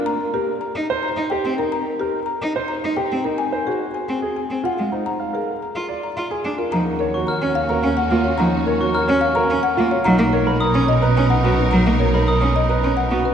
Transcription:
<<
  \new Staff \with { instrumentName = "Glockenspiel" } { \time 3/4 \key ees \dorian \tempo 4 = 108 r2. | r2. | r2. | r2. |
\key ees \minor r8. des'''16 f'''16 r4. r16 | r8. des'''16 f'''16 r4. r16 | r8. b''16 dis'''16 r4. r16 | r8. b''16 dis'''16 r4. r16 | }
  \new Staff \with { instrumentName = "Marimba" } { \time 3/4 \key ees \dorian bes''16 r16 g'16 r16 bes''16 r8 bes''16 r16 g''16 r16 bes'16 | bes''16 r16 g'16 r16 bes''16 r8 bes''16 r16 g''16 r16 bes'16 | aes''16 r16 aes'16 r16 aes''16 r8 aes''16 r16 ges''16 r16 c''16 | bes''16 r16 aes'16 r16 bes''16 r8 bes''16 r16 aes''16 r16 bes'16 |
\key ees \minor bes''16 r16 bes'16 r16 bes''16 r16 f''16 bes''16 r16 ges''16 r16 des''16 | bes''16 r16 bes'16 r16 bes''16 r16 f''16 bes''16 r16 ges''16 r16 des''16 | ais''16 r16 ais'16 r16 ais''16 r16 dis''16 ais''16 r16 fis''16 r16 b'16 | ais''16 r16 ais'16 r16 ais''16 r16 dis''16 ais''16 r16 fis''16 r16 b'16 | }
  \new Staff \with { instrumentName = "Grand piano" } { \time 3/4 \key ees \dorian r8 bes'16 r8. c''16 r8 g'16 r16 ees'16 | r8 bes'16 r8. c''16 r8 g'16 r16 ees'16 | r16 c''16 ges'16 r8. aes'16 r8 f'16 r16 ees'16 | r16 f''16 bes'16 r8. d''16 r8 aes'16 r16 f'16 |
\key ees \minor ees'16 r16 des''16 ges'16 r16 des''16 r16 bes'16 r8 f'16 r16 | ees'16 r16 des''16 ges'16 r16 des''16 r16 bes'16 r8 f'16 r16 | dis'16 r16 des''16 ais'16 r16 des''16 r16 b'16 r8 fis'16 r16 | dis'16 r16 des''16 ais'16 r16 des''16 r16 b'16 r8 fis'16 r16 | }
  \new Staff \with { instrumentName = "String section" } { \time 3/4 \key ees \dorian r2. | r2. | r2. | r2. |
\key ees \minor <des' ges'>2.~ | <des' ges'>2~ <des' ges'>8. r16 | <dis' ais'>2.~ | <dis' ais'>2~ <dis' ais'>8. r16 | }
  \new Staff \with { instrumentName = "Cello" } { \time 3/4 \key ees \dorian r4 r16 ees'16 r8 ees'16 r16 c'16 r16 | r4 r16 ees'16 r8 ees'16 r16 c'16 r16 | r4 r16 c'16 r8 c'16 r16 aes16 r16 | r4 r16 f'16 r8 f'16 r16 d'16 r16 |
\key ees \minor f16 r4 des'16 r8 des'16 r16 bes16 r16 | f16 r4 des'16 r8 des'16 r16 bes16 r16 | fis16 ais16 r8. des'16 r8 des'16 r16 b16 r16 | fis16 ais16 r8. des'16 r8 des'16 r16 b16 r16 | }
  \new Staff \with { instrumentName = "Double bass section" } { \clef bass \time 3/4 \key ees \dorian r2. | r2. | r2. | r2. |
\key ees \minor ees,2.~ | ees,2. | b,,2.~ | b,,2. | }
>>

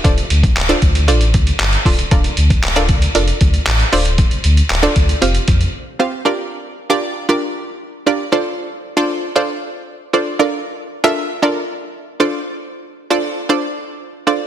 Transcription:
<<
  \new Staff \with { instrumentName = "Synth pluck" } { \time 4/4 \key d \phrygian \tempo 4 = 116 <d' f' a' c'' d''>4 r16 <d' f' a' c'' d''>8 r16 <d' f' a' c'' d''>4 r8 <d' f' a' c'' d''>16 r16 | <d' f' a' bes' d''>4 r16 <d' f' a' bes' d''>8 r16 <d' f' a' bes' d''>4 r8 <d' f' a' c'' d''>8~ | <d' f' a' c'' d''>4 r16 <d' f' a' c'' d''>8 r16 <c' f' g' c'' f''>4 r8 <c' f' g' c'' f''>16 r16 | <d' f' g' bes' d''>4 r16 <d' f' g' bes' d''>8 r16 <d' f' g' bes' d''>4 r8 <d' f' g' bes' d''>16 r16 |
<d' f' a' c'' d''>4 r16 <d' f' a' c'' d''>8 r16 <d' f' a' c'' d''>4 r8 <d' f' a' c'' d''>16 r16 | <d' f' a' bes' d''>4 r16 <d' f' a' bes' e''>8 r16 <d' f' a' bes' d''>4 r8 <d' f' a' c'' d''>8~ | <d' f' a' c'' d''>4 r16 <d' f' a' c'' d''>8 r16 <d' f' a' c'' d''>4 r8 <d' f' a' c'' d''>16 r16 | }
  \new Staff \with { instrumentName = "Sub bass" } { \clef bass \time 4/4 \key d \phrygian d,,8 d,8 d,,8 d,8 a,,8 d,8 g,,8 cis,,8 | d,,8 d,8 d,,8 d,8 f,,8 d,8 a,,8 d,,8~ | d,,8 d,8 d,,8 d,8 f,,8 f,8 r4 | r1 |
r1 | r1 | r1 | }
  \new DrumStaff \with { instrumentName = "Drums" } \drummode { \time 4/4 <hh bd>16 hh16 hh16 <hh bd>16 <hc hh>16 hh16 <hh bd>16 hh16 hh16 hh16 <hh bd>16 hh16 <hc hh>16 hh16 <hho bd>16 hh16 | <hh bd>16 hh16 hh16 <hh bd>16 <hc hh>16 hh16 <hh bd>16 hh16 hh16 hh16 <hh bd>16 hh16 <hc hh>16 hh16 hho16 hh16 | <hh bd>16 hh16 hh16 hh16 <hc hh>16 hh16 <hh bd>16 hh16 hh16 hh16 <hh bd>16 hh16 r4 | r4 r4 r4 r4 |
r4 r4 r4 r4 | r4 r4 r4 r4 | r4 r4 r4 r4 | }
>>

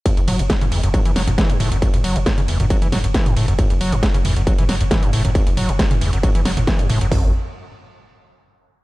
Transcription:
<<
  \new Staff \with { instrumentName = "Acid bass" } { \clef bass \time 4/4 \key fis \minor \tempo 4 = 136 fis,16 e,16 fis16 fis,16 e16 cis16 e,16 fis,16 fis16 e16 fis16 fis,16 e16 fis,16 a,16 fis,16 | fis,16 e,16 fis16 fis,16 e16 cis16 e,16 fis,16 fis16 e16 fis16 fis,16 e16 fis,16 a,16 fis,16 | fis,16 e,16 fis16 fis,16 e16 cis16 e,16 fis,16 fis16 e16 fis16 fis,16 e16 fis,16 a,16 fis,16 | fis,16 e,16 fis16 fis,16 e16 cis16 e,16 fis,16 fis16 e16 fis16 fis,16 e16 fis,16 a,16 fis,16 |
fis,8 r2. r8 | }
  \new Staff \with { instrumentName = "Sub bass" } { \clef bass \time 4/4 \key fis \minor r16 fis,,16 fis,,16 fis,,16 r16 fis,,16 fis,,16 fis,,16 r16 fis,,16 fis,,16 fis,,16 r16 fis,,16 fis,,16 fis,,16 | r16 fis,,16 fis,,16 fis,,16 r16 fis,,16 fis,,16 fis,,16 r16 fis,,16 fis,,16 fis,,16 r16 fis,,16 fis,,16 fis,,16 | r16 fis,,16 fis,,16 fis,,16 r16 fis,,16 fis,,16 fis,,16 r16 fis,,16 fis,,16 fis,,16 r16 fis,,16 fis,,16 fis,,16 | r16 fis,,16 fis,,16 fis,,16 r16 fis,,16 fis,,16 fis,,16 r16 fis,,16 fis,,16 fis,,16 r16 fis,,16 fis,,16 fis,,16 |
fis,,8 r2. r8 | }
  \new DrumStaff \with { instrumentName = "Drums" } \drummode { \time 4/4 <hh bd cymr>16 <hh cymr>16 <hho cymr toml>16 <hh cymr>16 <hh bd cymr sn>16 <hh cymr toml>16 <hho cymr>16 <hh cymr>16 <hh bd cymr toml>16 <hh cymr>16 <hho cymr sn>16 <hh cymr toml>16 <hh bd cymr sn>16 <hh cymr>16 <hho cymr toml>16 <hh cymr>16 | <hh bd cymr>16 <hh cymr toml>16 <hho cymr>16 <hh cymr>16 <hh bd cymr sn toml>16 <hh cymr>16 <hho cymr>16 <hh cymr toml>16 <hh bd cymr>16 <hh cymr>16 <hho cymr sn toml>16 <hh cymr>16 <hh bd cymr sn>16 <hh cymr toml>16 <hho cymr>16 <hh cymr>16 | <hh bd cymr toml>16 <hh cymr>16 <hho cymr>16 <hh cymr toml>16 <hh bd cymr sn>16 <hh cymr>16 <hho cymr toml>16 <hh cymr>16 <hh bd cymr>16 <hh cymr toml>16 <hho cymr sn>16 <hh cymr>16 <hh bd cymr sn toml>16 <hh cymr>16 <hho cymr>16 <hh cymr toml>16 | <hh bd cymr>16 <hh cymr>16 <hho cymr toml>16 <hh cymr>16 <hh bd cymr sn>16 <hh cymr toml>16 <hho cymr>16 <hh cymr>16 <hh bd cymr toml>16 <hh cymr>16 <hho cymr sn>16 <hh cymr toml>16 <hh bd cymr sn>16 <hh cymr>16 <hho cymr toml>16 <hh cymr>16 |
<hho bd tomfh>4 r4 r4 r4 | }
>>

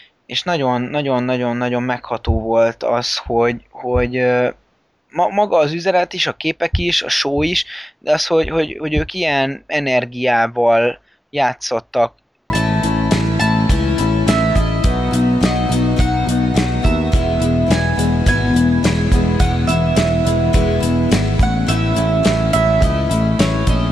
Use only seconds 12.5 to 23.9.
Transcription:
<<
  \new Staff \with { instrumentName = "Mandolin" } { \time 4/4 \key e \major \tempo 4 = 105 a''4. a''4 r8 e''8 dis''8~ | dis''4 dis''4 fis''4. e''8~ | e''4 gis''4 gis''2 | fis''8 e''2 r4 fis''8 |
e''4. e''8 dis''4 cis''8 dis''8 | }
  \new Staff \with { instrumentName = "Steel-string acoustic guitar" } { \time 4/4 \key e \major <a, e a cis' e'>8 <a cis' e'>8 <e a cis' e'>8 <a cis' e'>8 <a, e a cis' e'>8 <a cis' e'>8 <e a cis' e'>8 <a cis' e'>8 | <b, fis b dis' fis'>8 <b dis' fis'>8 <fis b dis' fis'>8 <b dis' fis'>8 <b, fis b dis' fis'>8 <b dis' fis'>8 <fis b dis' fis'>8 <b dis' fis'>8 | <e, b, e gis b e'>8 <e gis b e'>8 <e gis b e'>8 <e gis b e'>8 <e, b, e gis b e'>8 <e gis b e'>8 <e gis b e'>8 <e gis b e'>8 | <e, b, e gis b e'>8 <e gis b e'>8 <e gis b e'>8 <e gis b e'>8 <e, b, e gis b e'>8 <e gis b e'>8 <e gis b e'>8 <a cis' e'>8 |
<a, e a cis' e'>8 <a cis' e'>8 <e a cis' e'>8 <a cis' e'>8 <a, e a cis' e'>8 <a cis' e'>8 <e a cis' e'>8 <a cis' e'>8 | }
  \new Staff \with { instrumentName = "Picked electric bass" } { \clef bass \time 4/4 \key e \major a,,8 a,,8 a,,8 a,,8 cis,8 a,,8 a,,8 a,,8 | b,,8 b,,8 b,,8 b,,8 b,,8 b,,8 b,,8 dis,8 | e,,8 e,,8 e,,8 e,,8 gis,,8 e,,8 e,,8 e,,8 | e,,8 e,,8 e,,8 e,,8 e,,8 e,,8 gis,,8 a,,8 |
a,,8 a,,8 a,,8 a,,8 cis,8 a,,8 a,,8 ais,,8 | }
  \new DrumStaff \with { instrumentName = "Drums" } \drummode { \time 4/4 hh8 hh8 <hh sn>8 hh8 <hh bd>8 hh8 <hh sn>8 <hh bd>8 | <hh bd>8 hh8 <hh sn>8 hh8 <hh bd>8 hh8 <hh sn>8 <hh bd>8 | <hh bd>8 hh8 <hh sn>8 hh8 <hh bd>8 hh8 <hh sn>8 <hh bd>8 | <hh bd>8 hh8 <hh sn>8 hh8 <hh bd>8 hh8 <hh sn>8 <hh bd>8 |
hh8 hh8 <hh sn>8 hh8 <hh bd>8 hh8 <hh sn>8 <hh bd>8 | }
>>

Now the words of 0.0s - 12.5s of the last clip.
és nagyon, nagyon, nagyon, nagyon megható volt az, hogy, hogy maga az üzenet is, a képek is, a show is, de az, hogy, hogy, hogy ők ilyen energiával játszottak